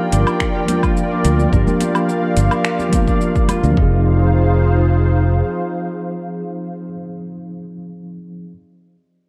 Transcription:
0.00 0.64 F3 medium
0.00 0.65 A#3 medium
0.00 0.66 D4 medium
0.00 0.19 D#4 medium
0.00 0.83 F4 loud
0.00 3.73 F4 medium
0.00 0.55 G4 medium
0.00 0.67 G4 medium
0.00 0.26 A#4 medium
0.00 3.73 A#4 medium
0.00 0.98 C5 medium
0.00 3.73 D5 medium
0.00 1.51 F5 medium
0.00 1.51 G5 medium
0.12 0.23 G1 medium
0.12 1.11 D4 medium
0.12 closed hi-hat loud
0.12 shaker medium
0.27 1.24 A#4 medium
0.27 low woodblock medium
0.27 shaker soft
0.40 finger snap medium
0.40 kick medium
0.40 shaker soft
0.55 1.80 G4 loud
0.65 1.48 F3 medium
0.65 1.49 A#3 medium
0.65 closed hi-hat loud
0.65 high conga medium
0.65 low conga medium
0.65 shaker medium
0.70 1.50 D4 medium
0.70 1.51 F4 medium
0.83 3.35 F4 loud
0.83 kick loud
0.83 low woodblock medium
0.83 shaker soft
0.97 shaker soft
1.11 2.36 D4 medium
1.24 1.46 D2 medium
1.24 1.52 A#4 medium
1.24 closed hi-hat medium
1.24 shaker medium
1.39 high conga medium
1.39 shaker soft
1.49 1.63 G1 loud
1.49 2.88 F3 medium
1.49 2.89 A#3 medium
1.49 2.51 A#4 medium
1.49 3.75 F5 medium
1.49 kick loud
1.53 2.90 D4 medium
1.53 2.91 G4 loud
1.53 shaker soft
1.67 low conga medium
1.67 shaker soft
1.81 2.79 G4 medium
1.81 closed hi-hat medium
1.81 high conga medium
1.81 shaker medium
1.95 low woodblock medium
1.95 shaker soft
2.09 3.75 F5 medium
2.09 shaker soft
2.37 2.48 G1 medium
2.37 3.07 D4 medium
2.37 closed hi-hat loud
2.37 shaker medium
2.51 4.63 A#4 medium
2.51 low woodblock medium
2.51 shaker soft
2.65 finger snap medium
2.65 shaker soft
2.79 5.15 G4 loud
2.79 high conga medium
2.79 shaker soft
2.89 3.70 F3 medium
2.89 3.73 A#3 medium
2.89 kick loud
2.89 closed hi-hat medium
2.89 low conga medium
2.93 3.74 D4 medium
2.93 3.75 F4 medium
2.93 high conga medium
2.93 shaker medium
3.08 3.35 D4 loud
3.08 kick medium
3.08 shaker soft
3.21 shaker soft
3.36 3.83 D4 medium
3.36 kick loud
3.36 shaker soft
3.48 6.01 F4 medium
3.48 closed hi-hat medium
3.48 low conga medium
3.48 low woodblock medium
3.48 shaker medium
3.63 3.74 D2 loud
3.63 high conga medium
3.63 shaker soft
3.71 6.87 F3 medium
3.71 6.90 C4 medium
3.77 5.41 F1 loud
3.77 6.77 D#4 medium
3.77 6.48 D#4 loud
3.77 6.94 D#4 medium
3.77 6.77 F4 medium
3.77 6.77 G#4 medium
3.77 6.77 C5 medium
3.77 6.77 F5 medium
3.77 kick loud
3.82 6.98 G#4 medium

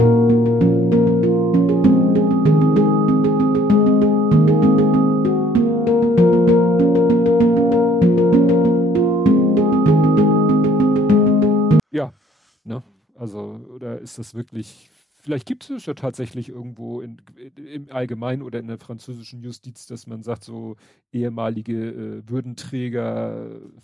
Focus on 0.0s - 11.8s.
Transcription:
0.00 0.61 A#2 medium
0.00 0.30 A#4 medium
0.30 0.45 A#3 medium
0.46 0.61 A#4 soft
0.61 0.90 F3 medium
0.61 0.92 C#4 medium
0.92 1.06 A#3 medium
0.92 1.07 A#4 medium
1.07 1.23 A#3 medium
1.23 1.54 F4 medium
1.54 1.83 F3 medium
1.54 1.70 C#4 medium
1.69 1.85 G#4 medium
1.84 2.43 G#3 medium
1.84 2.16 C4 medium
2.15 2.31 G#4 medium
2.31 2.47 C4 medium
2.45 2.77 D#3 medium
2.45 2.62 G#4 medium
2.61 2.77 C4 medium
2.76 3.66 G#3 medium
2.76 3.08 G#4 medium
3.08 3.24 C4 medium
3.24 3.40 G#4 medium
3.40 3.55 C4 medium
3.55 3.86 G#4 medium
3.70 4.28 G#3 loud
3.86 4.02 C4 medium
4.02 4.32 G#4 medium
4.31 4.63 D#3 medium
4.31 4.48 A#3 medium
4.48 4.63 G#4 medium
4.62 5.51 G#3 medium
4.62 4.79 C4 medium
4.78 4.94 G#4 medium
4.94 5.25 C4 medium
5.25 5.56 F#4 medium
5.55 6.01 A#3 medium
5.87 6.02 A#4 medium
6.02 6.18 A#3 medium
6.18 6.48 F3 loud
6.18 6.33 A#4 medium
6.33 6.46 A#3 medium
6.48 7.09 A#3 medium
6.48 6.79 A#4 medium
6.80 6.95 C#4 medium
6.95 7.10 A#4 medium
7.10 7.25 A#3 medium
7.26 7.56 A#4 medium
7.41 7.98 A#3 medium
7.57 7.72 C#4 medium
7.72 8.02 A#4 medium
8.02 8.33 F3 medium
8.02 8.18 A#3 medium
8.18 8.33 A#4 medium
8.33 8.64 A#3 medium
8.33 8.49 C#4 medium
8.49 8.64 A#4 medium
8.65 8.95 A#3 medium
8.95 9.26 F4 medium
9.26 9.83 G#3 medium
9.26 9.56 C4 medium
9.57 9.72 G#4 medium
9.72 9.87 C4 medium
9.86 10.17 D#3 medium
9.86 10.03 G#4 medium
10.04 10.18 C4 medium
10.17 11.06 G#3 medium
10.17 10.49 G#4 medium
10.49 10.64 C4 medium
10.64 10.80 G#4 medium
10.80 10.95 C4 medium
10.96 11.26 G#4 medium
11.10 11.68 G#3 loud
11.27 11.42 C4 medium
11.42 11.72 G#4 medium
11.71 11.80 D#3 loud
11.71 11.80 A#3 medium

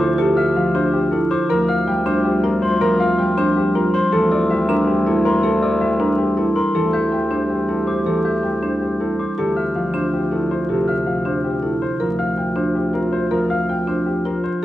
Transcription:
0.00 1.38 D2 medium
0.00 1.51 D3 medium
0.00 0.55 F3 medium
0.00 1.11 A3 medium
0.00 1.51 C#4 medium
0.00 1.27 F4 medium
0.00 0.24 C5 medium
0.00 0.24 D6 medium
0.18 0.43 G4 loud
0.18 0.43 A4 medium
0.37 0.62 E5 medium
0.37 0.62 F6 medium
0.56 1.49 F3 medium
0.56 0.80 F5 medium
0.75 0.99 D4 loud
0.75 0.99 C5 medium
0.93 1.18 G4 medium
1.11 1.51 A3 medium
1.11 1.37 E4 medium
1.11 1.36 A4 medium
1.31 1.55 C5 loud
1.31 1.55 D6 medium
1.50 4.01 D2 medium
1.50 2.80 F3 medium
1.50 3.90 F4 medium
1.50 1.74 A#4 loud
1.50 1.74 A#4 medium
1.69 1.93 F5 medium
1.69 1.93 F6 medium
1.88 3.18 G3 medium
1.88 2.12 G5 medium
2.06 2.30 D4 loud
2.06 2.30 C5 loud
2.25 2.49 G4 medium
2.43 3.74 C4 medium
2.43 2.68 F4 medium
2.43 2.68 A#4 medium
2.62 2.86 C5 loud
2.62 2.87 C6 medium
2.81 4.14 F3 medium
2.81 3.05 A#4 loud
3.00 3.24 F5 medium
3.00 3.24 F6 medium
3.18 4.49 G3 medium
3.18 3.43 G5 medium
3.37 3.62 D4 loud
3.37 3.62 C5 loud
3.57 3.81 G4 medium
3.75 6.76 C4 medium
3.75 3.99 F4 medium
3.75 3.99 A#4 medium
3.94 4.18 C5 loud
3.94 4.18 C6 medium
4.12 6.64 D2 medium
4.12 5.42 E3 medium
4.12 6.52 E4 medium
4.12 4.37 A4 medium
4.31 4.56 D5 medium
4.31 4.55 E6 medium
4.50 5.80 G3 medium
4.50 4.74 E5 medium
4.68 4.93 D4 loud
4.68 4.93 A#4 medium
4.87 5.11 G4 medium
5.06 6.36 A#3 medium
5.06 5.30 E4 medium
5.06 5.30 A4 medium
5.25 5.49 A#4 loud
5.25 5.49 C6 medium
5.43 6.74 E3 medium
5.43 5.68 A4 medium
5.62 5.87 D5 medium
5.62 5.87 E6 medium
5.81 7.11 G3 medium
5.81 6.05 E5 medium
6.00 6.24 D4 loud
6.00 6.24 A#4 medium
6.18 6.43 G4 medium
6.37 6.76 A#3 medium
6.37 6.62 E4 medium
6.37 6.62 A4 medium
6.56 6.80 A#4 medium
6.56 6.80 C6 medium
6.74 9.26 D2 medium
6.74 8.05 E3 medium
6.74 9.14 G4 medium
6.74 6.99 A4 medium
6.93 7.18 E5 medium
6.93 7.18 G6 medium
7.12 8.43 G3 medium
7.12 7.37 G5 medium
7.31 7.55 D4 medium
7.31 7.55 C5 medium
7.50 7.74 G4 medium
7.68 8.99 C4 medium
7.68 7.93 E4 medium
7.68 7.93 A4 medium
7.87 8.12 C5 medium
7.87 8.12 D6 medium
8.06 9.39 E3 medium
8.06 8.30 A4 medium
8.06 8.31 A4 medium
8.25 8.49 E5 medium
8.25 8.49 G6 medium
8.43 9.39 G3 medium
8.43 8.68 G5 medium
8.63 8.87 D4 medium
8.63 8.87 C5 medium
8.81 9.05 G4 medium
9.00 12.02 C4 medium
9.00 9.24 E4 medium
9.00 9.24 A4 medium
9.19 9.43 C5 medium
9.19 9.43 D6 medium
9.37 11.89 D2 medium
9.37 12.02 D3 medium
9.37 11.77 F4 medium
9.37 9.62 G4 medium
9.37 9.62 A4 medium
9.56 9.81 E5 medium
9.56 9.81 F6 medium
9.75 11.06 F3 medium
9.75 9.99 F5 medium
9.94 10.18 D4 medium
9.94 10.18 C5 medium
10.13 10.37 G4 medium
10.32 11.61 A3 medium
10.32 10.56 E4 medium
10.32 10.56 A4 medium
10.51 10.75 C5 medium
10.69 12.02 C3 medium
10.69 10.93 G4 medium
10.69 10.93 A4 medium
10.88 11.12 E5 medium
10.88 11.12 F6 medium
11.07 11.99 F3 medium
11.07 11.31 F5 medium
11.25 11.49 D4 medium
11.25 11.49 C5 medium
11.44 11.68 G4 medium
11.62 12.01 A3 medium
11.62 11.87 E4 medium
11.62 11.87 A4 medium
11.82 12.06 C5 medium
11.99 14.51 D2 medium
11.99 13.30 F3 medium
11.99 14.39 F4 medium
11.99 12.24 A#4 medium
12.19 12.43 F5 medium
12.19 12.43 F6 medium
12.37 12.62 G5 medium
12.56 12.80 D4 medium
12.56 12.80 C5 medium
12.75 12.99 G4 medium
12.94 14.24 C4 medium
12.94 13.18 F4 medium
12.94 13.18 A#4 medium
13.13 13.37 C5 medium
13.31 14.64 F3 medium
13.31 13.55 A#4 medium
13.50 13.74 F5 medium
13.50 13.74 F6 medium
13.69 13.93 G5 medium
13.87 14.12 D4 medium
13.87 14.12 C5 medium
14.06 14.30 G4 medium
14.25 14.65 C4 medium
14.25 14.49 F4 medium
14.25 14.49 A#4 medium
14.44 14.65 C5 medium

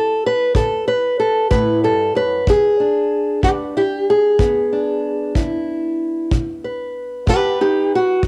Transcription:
0.00 0.17 A2 medium
0.00 0.24 A4 medium
0.26 0.55 B4 medium
0.55 1.13 A2 medium
0.55 0.87 A4 medium
0.55 kick medium
0.88 1.19 B4 medium
1.20 1.50 A4 medium
1.51 1.83 A2 medium
1.51 1.83 B4 loud
1.51 kick medium
1.84 2.15 G2 medium
1.84 2.16 A4 medium
2.15 2.47 F#2 medium
2.15 2.48 B4 medium
2.47 3.05 E2 medium
2.47 3.44 G#4 medium
2.47 kick medium
2.80 4.71 D4 soft
3.43 4.01 E2 medium
3.43 3.49 G#4 medium
3.43 3.76 B4 medium
3.43 kick medium
3.77 3.81 E4 medium
3.77 4.08 G4 medium
4.10 5.36 G#4 medium
4.39 4.97 E2 medium
4.39 7.61 B3 soft
4.39 kick medium
4.73 6.28 D4 soft
5.35 5.93 E2 medium
5.35 6.32 E4 soft
5.35 kick medium
6.31 6.89 B2 medium
6.31 kick medium
6.64 7.29 B4 soft
7.27 7.85 B2 medium
7.27 7.60 G4 medium
7.27 8.24 B4 medium
7.27 kick medium
7.61 7.92 D#4 medium
7.61 7.92 G4 medium
7.95 8.28 F#4 medium
8.23 8.28 B2 medium
8.23 8.28 D#4 soft
8.23 kick medium

